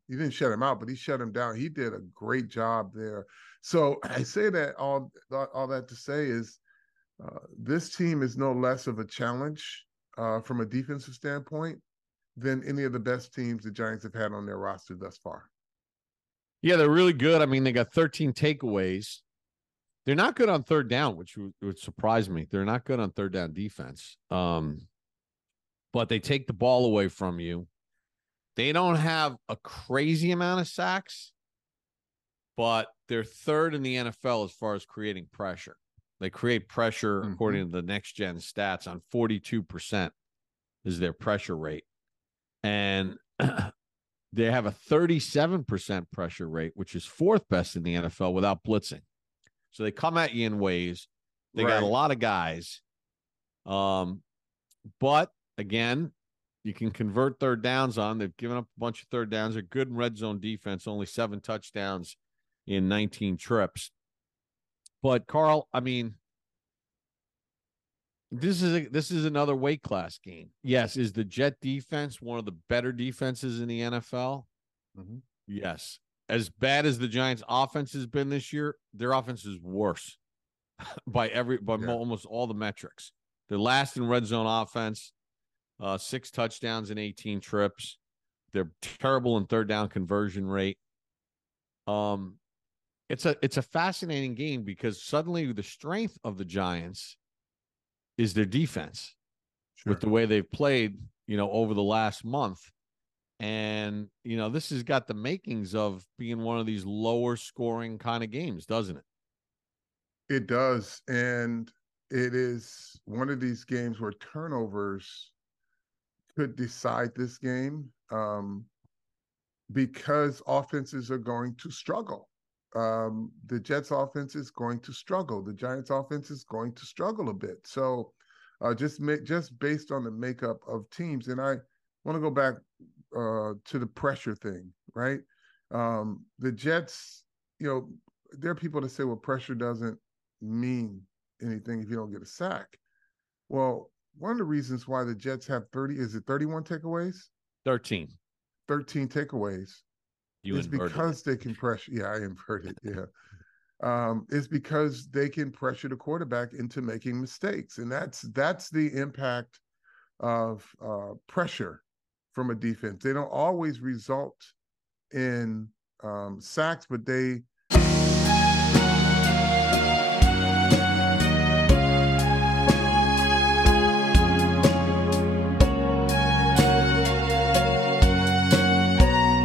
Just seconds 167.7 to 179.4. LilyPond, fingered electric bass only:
\new Staff \with { instrumentName = "Fingered electric bass" } { \clef bass \time 4/4 \key fis \major \tempo 4 = 61 dis,2~ dis,16 r16 fis,4 dis,8 | cis,2~ cis,16 r16 eis,4. | cis,2~ cis,16 r16 fis,4 b,,8 | }